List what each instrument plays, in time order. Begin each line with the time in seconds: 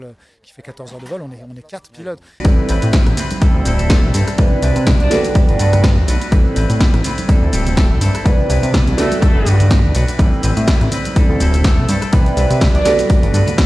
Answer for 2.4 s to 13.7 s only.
2.44 analog synth bass A1, grand piano G3 C4 E4 A4 B4, clean electric guitar G3 C4 E4 B4, kick, closed hi-hat, shaker
2.59 shaker
2.68 analog synth bass A1, clean electric guitar G3 C4 E4 B4, open hi-hat, shaker
2.82 analog synth bass A2, clean electric guitar C4 E4 B4, closed hi-hat, shaker
2.93 clean electric guitar G3 C4 E4 B4, kick, snare, closed hi-hat, shaker
3.06 analog synth bass A1, clean electric guitar C4 E4 B4, cross-stick, closed hi-hat
3.17 clean electric guitar G3 C4 E4 B4, open hi-hat, low conga, shaker
3.31 closed hi-hat, high conga, shaker
3.41 analog synth bass D2, clean electric guitar G3 C4 E4 A4, grand piano G3 C4 D4 E4 A4, kick, closed hi-hat, shaker
3.54 analog synth bass D2, clean electric guitar C4 E4 A4
3.65 analog synth bass D1, clean electric guitar G3 C4 E4 A4, open hi-hat, high conga, shaker
3.78 clean electric guitar C4 E4 A4, closed hi-hat, low conga, shaker
3.89 clean electric guitar G3 C4 E4 A4, horn section A3 A4, kick, snare, closed hi-hat, shaker
4.03 analog synth bass C2, horn section A3 A4, shaker
4.13 analog synth bass G2, clean electric guitar G3 C4 E4 A4, open hi-hat, shaker
4.27 cross-stick, closed hi-hat, shaker
4.38 analog synth bass C2, grand piano G3 C4 D4 E4 B4, clean electric guitar G3 D4 E4 B4, kick, closed hi-hat, shaker
4.52 analog synth bass C2, shaker
4.62 analog synth bass C2, clean electric guitar G3 D4 E4 B4, open hi-hat, shaker
4.75 analog synth bass C3, clean electric guitar D4 E4 B4, closed hi-hat, shaker
4.86 clean electric guitar G3 D4 E4 B4, kick, snare, closed hi-hat, shaker
4.99 analog synth bass C2, horn section D4 D5, clean electric guitar D4 E4 B4, closed hi-hat, high conga, shaker
5.10 grand piano G3 B3 D4 F#4 A4, clean electric guitar A3 D4 F#4 B4, snare, open hi-hat, low conga, shaker
5.24 closed hi-hat, high conga, shaker
5.35 kick, closed hi-hat, shaker
5.48 analog synth bass G1, clean electric guitar D4 F#4 B4, closed hi-hat
5.59 analog synth bass G2, clean electric guitar A3 D4 F#4 B4, open hi-hat, shaker
5.72 clean electric guitar D4 F#4 B4, cross-stick, closed hi-hat, low conga, shaker
5.83 clean electric guitar A3 D4 B4, kick, snare, closed hi-hat, shaker
5.97 analog synth bass D2, shaker
6.07 analog synth bass B1, clean electric guitar A3 D4 F#4 B4, open hi-hat, shaker
6.20 clean electric guitar D4 F#4 B4, closed hi-hat, shaker
6.31 analog synth bass A1, clean electric guitar G3 C4 E4 B4, grand piano G3 C4 E4 A4 B4, kick, closed hi-hat, shaker
6.45 shaker
6.55 analog synth bass A1, clean electric guitar G3 C4 E4 B4, open hi-hat, shaker
6.69 analog synth bass A2, clean electric guitar C4 E4 B4, closed hi-hat, shaker
6.80 clean electric guitar G3 C4 E4 B4, kick, snare, closed hi-hat
6.93 analog synth bass A1, clean electric guitar C4 E4 B4, cross-stick, closed hi-hat, shaker
7.04 clean electric guitar G3 C4 E4 B4, open hi-hat, low conga, shaker
7.18 closed hi-hat, high conga, shaker
7.28 analog synth bass D2, grand piano G3 C4 D4 E4 A4, clean electric guitar G3 C4 E4 A4, kick, closed hi-hat, shaker
7.41 analog synth bass D2, clean electric guitar C4 E4 A4
7.52 analog synth bass D1, clean electric guitar G3 C4 E4 A4, open hi-hat, high conga, shaker
7.65 clean electric guitar C4 E4 A4, closed hi-hat, low conga, shaker
7.76 clean electric guitar G3 E4 A4, horn section A3 A4, kick, snare, closed hi-hat, shaker
7.90 analog synth bass C2, horn section A3 A4, shaker
8.00 analog synth bass G2, clean electric guitar G3 C4 E4 A4, open hi-hat, shaker
8.14 clean electric guitar C4 E4 A4, cross-stick, closed hi-hat, shaker
8.25 analog synth bass C2, grand piano G3 C4 D4 E4 B4, clean electric guitar G3 D4 E4 B4, kick, closed hi-hat, shaker
8.39 analog synth bass C2, shaker
8.48 analog synth bass C2, clean electric guitar G3 D4 E4 B4, open hi-hat, shaker
8.62 analog synth bass C3, clean electric guitar D4 E4 B4, closed hi-hat, shaker
8.73 clean electric guitar G3 D4 E4 B4, kick, snare, closed hi-hat, shaker
8.86 analog synth bass C2, clean electric guitar D4 E4 B4, closed hi-hat, high conga, shaker
8.97 grand piano G3 B3 D4 F#4 A4, clean electric guitar A3 D4 F#4 B4, horn section A3 A4, snare, open hi-hat, low conga, shaker
9.12 closed hi-hat, high conga, shaker
9.21 horn section A3 A4, kick, closed hi-hat, shaker
9.35 analog synth bass G1, clean electric guitar D4 F#4 B4
9.45 analog synth bass G2, clean electric guitar A3 D4 F#4 B4, open hi-hat, shaker
9.59 clean electric guitar D4 F#4 B4, closed hi-hat, low conga, shaker
9.70 clean electric guitar A3 D4 B4, kick, snare, closed hi-hat, shaker
9.84 analog synth bass D2, shaker
9.94 analog synth bass B1, clean electric guitar A3 D4 F#4 B4, open hi-hat, shaker
10.07 clean electric guitar D4 F#4 B4, closed hi-hat, shaker
10.18 analog synth bass A1, clean electric guitar G3 C4 E4 B4, grand piano G3 C4 E4 A4 B4, kick, closed hi-hat, shaker
10.34 shaker
10.42 analog synth bass A1, clean electric guitar G3 C4 E4 B4, open hi-hat, shaker
10.56 analog synth bass A2, clean electric guitar C4 E4 B4, closed hi-hat, shaker
10.67 clean electric guitar G3 C4 E4 B4, kick, snare, closed hi-hat, shaker
10.80 analog synth bass A1, clean electric guitar C4 E4 B4, cross-stick, closed hi-hat, shaker
10.91 clean electric guitar G3 C4 E4 B4, open hi-hat, low conga, shaker
11.05 closed hi-hat, high conga, shaker
11.15 analog synth bass D2, clean electric guitar G3 C4 E4 A4, grand piano G3 C4 D4 E4 A4, kick, closed hi-hat, shaker
11.29 analog synth bass D2, clean electric guitar C4 E4 A4
11.40 analog synth bass D1, clean electric guitar G3 C4 E4 A4, open hi-hat, high conga, shaker
11.53 clean electric guitar C4 E4 A4, closed hi-hat, low conga, shaker
11.64 clean electric guitar G3 C4 E4 A4, horn section A3 A4, kick, snare, closed hi-hat, shaker
11.77 analog synth bass C2, horn section A3 A4, shaker
11.88 analog synth bass G2, clean electric guitar G3 C4 E4 A4, open hi-hat, shaker
12.01 clean electric guitar C4 E4 A4, cross-stick, closed hi-hat, shaker
12.12 analog synth bass C2, grand piano G3 C4 D4 E4 B4, clean electric guitar G3 D4 E4 B4, kick, closed hi-hat, shaker
12.26 analog synth bass C2, closed hi-hat, shaker
12.36 analog synth bass C2, clean electric guitar G3 D4 E4 B4, open hi-hat, shaker
12.50 analog synth bass C3, clean electric guitar D4 E4 B4, closed hi-hat, shaker
12.61 clean electric guitar G3 D4 E4 B4, kick, snare, closed hi-hat, shaker
12.74 analog synth bass C2, horn section D4 D5, clean electric guitar D4 E4 B4, closed hi-hat, high conga, shaker
12.84 grand piano G3 B3 D4 F#4 A4, clean electric guitar A3 D4 F#4 B4, snare, open hi-hat, low conga, shaker
12.99 closed hi-hat, high conga, shaker
13.10 kick, closed hi-hat, shaker
13.22 analog synth bass G1, clean electric guitar D4 F#4 B4, closed hi-hat, low conga, shaker
13.33 analog synth bass G2, clean electric guitar A3 D4 F#4 B4, open hi-hat, shaker
13.46 clean electric guitar D4 F#4 B4, closed hi-hat, low conga, shaker
13.57 clean electric guitar A3 B4, kick, snare, closed hi-hat, shaker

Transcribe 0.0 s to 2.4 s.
euh, qui fait 14 heures de vol, on est, on est 4 pilotes.